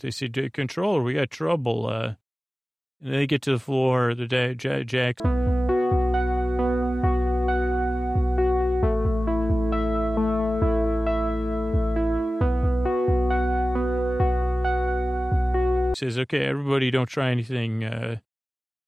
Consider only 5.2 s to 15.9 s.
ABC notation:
X:1
M:4/4
L:1/8
Q:1/4=134
K:Amix
V:1 name="Synth keys"
B,2 F2 f2 B,2 | F2 f4 F2 | A,2 E2 e2 A,2 | E2 e4 E2 |
B,2 F2 f2 B,2 | F2 f4 F2 |]
V:2 name="808-style bass" clef=bass
B,,, B,,, z B,,,4- B,,, | B,,,4- B,,, B,,,3 | A,,, A,,,2 A,,,4- A,,, | A,,,4- A,,, A,,,2 z |
B,,, B,,, z B,,,4- B,,, | B,,,4- B,,, B,,,3 |]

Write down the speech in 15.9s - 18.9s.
says, "Okay, everybody, don't try anything." Uh,